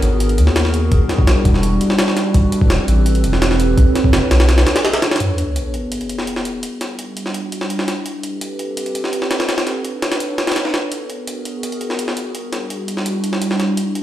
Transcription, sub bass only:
0, 0, Header, 1, 2, 480
1, 0, Start_track
1, 0, Tempo, 357143
1, 1232, Time_signature, 4, 2, 24, 8
1, 18855, End_track
2, 0, Start_track
2, 0, Title_t, "Sub bass"
2, 0, Program_c, 0, 38
2, 31, Note_on_c, 0, 32, 83
2, 512, Note_on_c, 0, 39, 94
2, 532, Note_off_c, 0, 32, 0
2, 1213, Note_off_c, 0, 39, 0
2, 1234, Note_on_c, 0, 28, 103
2, 1342, Note_off_c, 0, 28, 0
2, 1713, Note_on_c, 0, 35, 96
2, 1822, Note_off_c, 0, 35, 0
2, 1953, Note_on_c, 0, 28, 82
2, 2413, Note_off_c, 0, 28, 0
2, 3152, Note_on_c, 0, 33, 101
2, 3261, Note_off_c, 0, 33, 0
2, 3636, Note_on_c, 0, 28, 95
2, 3743, Note_off_c, 0, 28, 0
2, 3875, Note_on_c, 0, 33, 84
2, 4354, Note_on_c, 0, 28, 94
2, 4374, Note_off_c, 0, 33, 0
2, 5054, Note_off_c, 0, 28, 0
2, 5073, Note_on_c, 0, 35, 102
2, 5182, Note_off_c, 0, 35, 0
2, 5553, Note_on_c, 0, 30, 100
2, 5662, Note_off_c, 0, 30, 0
2, 5793, Note_on_c, 0, 35, 82
2, 6253, Note_off_c, 0, 35, 0
2, 18855, End_track
0, 0, End_of_file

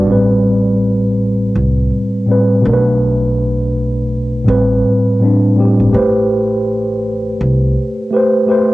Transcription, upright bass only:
0, 0, Header, 1, 2, 480
1, 0, Start_track
1, 0, Key_signature, 0, "minor"
1, 0, Tempo, 731707
1, 57, Time_signature, 4, 2, 24, 8
1, 5730, End_track
2, 0, Start_track
2, 0, Title_t, "Upright bass"
2, 0, Program_c, 0, 32
2, 61, Note_on_c, 0, 33, 93
2, 993, Note_off_c, 0, 33, 0
2, 1019, Note_on_c, 0, 36, 85
2, 1240, Note_off_c, 0, 36, 0
2, 1742, Note_on_c, 0, 35, 93
2, 2913, Note_off_c, 0, 35, 0
2, 2938, Note_on_c, 0, 33, 99
2, 3160, Note_off_c, 0, 33, 0
2, 3802, Note_on_c, 0, 31, 75
2, 3890, Note_off_c, 0, 31, 0
2, 3897, Note_on_c, 0, 33, 91
2, 4831, Note_off_c, 0, 33, 0
2, 4860, Note_on_c, 0, 36, 99
2, 5080, Note_off_c, 0, 36, 0
2, 5730, End_track
0, 0, End_of_file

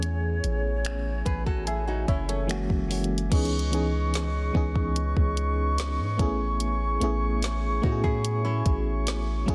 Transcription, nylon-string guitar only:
0, 0, Header, 1, 2, 480
1, 0, Start_track
1, 0, Tempo, 821918
1, 16, Time_signature, 4, 2, 24, 8
1, 5575, End_track
2, 0, Start_track
2, 0, Title_t, "Nylon-string guitar"
2, 0, Program_c, 0, 24
2, 733, Note_on_c, 0, 71, 76
2, 736, Note_on_c, 0, 68, 62
2, 848, Note_off_c, 0, 71, 0
2, 850, Note_off_c, 0, 68, 0
2, 855, Note_on_c, 0, 69, 81
2, 858, Note_on_c, 0, 66, 72
2, 969, Note_off_c, 0, 69, 0
2, 971, Note_off_c, 0, 66, 0
2, 973, Note_on_c, 0, 68, 87
2, 977, Note_on_c, 0, 64, 72
2, 1089, Note_off_c, 0, 68, 0
2, 1091, Note_off_c, 0, 64, 0
2, 1095, Note_on_c, 0, 66, 81
2, 1099, Note_on_c, 0, 63, 73
2, 1210, Note_off_c, 0, 66, 0
2, 1212, Note_off_c, 0, 63, 0
2, 1215, Note_on_c, 0, 64, 86
2, 1219, Note_on_c, 0, 61, 72
2, 1328, Note_off_c, 0, 61, 0
2, 1330, Note_off_c, 0, 64, 0
2, 1335, Note_on_c, 0, 61, 78
2, 1338, Note_on_c, 0, 57, 63
2, 1563, Note_off_c, 0, 61, 0
2, 1565, Note_off_c, 0, 57, 0
2, 4574, Note_on_c, 0, 66, 81
2, 4577, Note_on_c, 0, 63, 67
2, 4689, Note_off_c, 0, 66, 0
2, 4691, Note_off_c, 0, 63, 0
2, 4693, Note_on_c, 0, 68, 82
2, 4696, Note_on_c, 0, 64, 72
2, 4923, Note_off_c, 0, 68, 0
2, 4924, Note_off_c, 0, 64, 0
2, 4933, Note_on_c, 0, 64, 76
2, 4936, Note_on_c, 0, 61, 66
2, 5511, Note_off_c, 0, 64, 0
2, 5513, Note_off_c, 0, 61, 0
2, 5575, End_track
0, 0, End_of_file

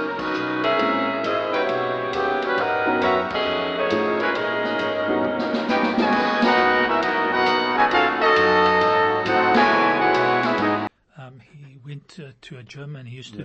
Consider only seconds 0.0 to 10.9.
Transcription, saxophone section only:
0, 0, Header, 1, 2, 480
1, 0, Start_track
1, 0, Key_signature, 5, "minor"
1, 0, Tempo, 445104
1, 848, Time_signature, 4, 2, 24, 8
1, 11725, End_track
2, 0, Start_track
2, 0, Title_t, "Saxophone section"
2, 0, Program_c, 0, 65
2, 94, Note_on_c, 0, 70, 61
2, 198, Note_off_c, 0, 70, 0
2, 199, Note_on_c, 0, 54, 68
2, 203, Note_on_c, 0, 63, 78
2, 207, Note_on_c, 0, 61, 81
2, 210, Note_on_c, 0, 71, 90
2, 669, Note_off_c, 0, 61, 0
2, 682, Note_off_c, 0, 54, 0
2, 682, Note_on_c, 0, 61, 87
2, 684, Note_off_c, 0, 63, 0
2, 685, Note_on_c, 0, 68, 85
2, 686, Note_on_c, 0, 70, 86
2, 688, Note_off_c, 0, 71, 0
2, 688, Note_on_c, 0, 76, 110
2, 1285, Note_off_c, 0, 61, 0
2, 1287, Note_off_c, 0, 68, 0
2, 1287, Note_off_c, 0, 70, 0
2, 1288, Note_off_c, 0, 76, 0
2, 1343, Note_on_c, 0, 60, 74
2, 1347, Note_on_c, 0, 75, 96
2, 1349, Note_on_c, 0, 68, 77
2, 1353, Note_on_c, 0, 64, 87
2, 1631, Note_off_c, 0, 60, 0
2, 1634, Note_off_c, 0, 75, 0
2, 1635, Note_off_c, 0, 68, 0
2, 1637, Note_off_c, 0, 64, 0
2, 1664, Note_on_c, 0, 66, 83
2, 1671, Note_on_c, 0, 59, 84
2, 1674, Note_on_c, 0, 67, 80
2, 1675, Note_on_c, 0, 73, 97
2, 2301, Note_off_c, 0, 66, 0
2, 2301, Note_off_c, 0, 67, 0
2, 2304, Note_off_c, 0, 59, 0
2, 2306, Note_off_c, 0, 73, 0
2, 2314, Note_on_c, 0, 67, 91
2, 2315, Note_on_c, 0, 49, 75
2, 2321, Note_on_c, 0, 54, 76
2, 2324, Note_on_c, 0, 59, 76
2, 2599, Note_off_c, 0, 49, 0
2, 2599, Note_off_c, 0, 67, 0
2, 2603, Note_off_c, 0, 54, 0
2, 2604, Note_off_c, 0, 59, 0
2, 2640, Note_on_c, 0, 55, 87
2, 2643, Note_on_c, 0, 66, 86
2, 2644, Note_on_c, 0, 61, 88
2, 2645, Note_on_c, 0, 71, 90
2, 2787, Note_off_c, 0, 71, 0
2, 2789, Note_off_c, 0, 55, 0
2, 2790, Note_off_c, 0, 66, 0
2, 2791, Note_off_c, 0, 61, 0
2, 2799, Note_on_c, 0, 78, 104
2, 2800, Note_on_c, 0, 71, 86
2, 2801, Note_on_c, 0, 63, 99
2, 2804, Note_on_c, 0, 70, 92
2, 3263, Note_off_c, 0, 70, 0
2, 3267, Note_off_c, 0, 78, 0
2, 3268, Note_off_c, 0, 71, 0
2, 3269, Note_off_c, 0, 63, 0
2, 3271, Note_on_c, 0, 61, 91
2, 3276, Note_on_c, 0, 70, 79
2, 3277, Note_on_c, 0, 66, 83
2, 3277, Note_on_c, 0, 76, 96
2, 3410, Note_off_c, 0, 61, 0
2, 3414, Note_off_c, 0, 70, 0
2, 3415, Note_off_c, 0, 66, 0
2, 3415, Note_off_c, 0, 76, 0
2, 3597, Note_on_c, 0, 61, 80
2, 3598, Note_on_c, 0, 69, 83
2, 3603, Note_on_c, 0, 75, 102
2, 3606, Note_on_c, 0, 68, 88
2, 4033, Note_off_c, 0, 61, 0
2, 4033, Note_off_c, 0, 69, 0
2, 4036, Note_off_c, 0, 75, 0
2, 4037, Note_off_c, 0, 68, 0
2, 4069, Note_on_c, 0, 57, 79
2, 4075, Note_on_c, 0, 63, 73
2, 4076, Note_on_c, 0, 73, 99
2, 4083, Note_on_c, 0, 68, 80
2, 4509, Note_off_c, 0, 57, 0
2, 4512, Note_off_c, 0, 63, 0
2, 4512, Note_off_c, 0, 73, 0
2, 4516, Note_off_c, 0, 68, 0
2, 4546, Note_on_c, 0, 71, 91
2, 4547, Note_on_c, 0, 56, 80
2, 4547, Note_on_c, 0, 61, 70
2, 4549, Note_on_c, 0, 65, 80
2, 4691, Note_off_c, 0, 61, 0
2, 4693, Note_off_c, 0, 56, 0
2, 4693, Note_off_c, 0, 71, 0
2, 4694, Note_off_c, 0, 65, 0
2, 4694, Note_on_c, 0, 70, 78
2, 4694, Note_on_c, 0, 75, 95
2, 4704, Note_on_c, 0, 61, 82
2, 4704, Note_on_c, 0, 68, 81
2, 5657, Note_off_c, 0, 70, 0
2, 5662, Note_off_c, 0, 68, 0
2, 6454, Note_off_c, 0, 75, 0
2, 6458, Note_off_c, 0, 61, 0
2, 11725, End_track
0, 0, End_of_file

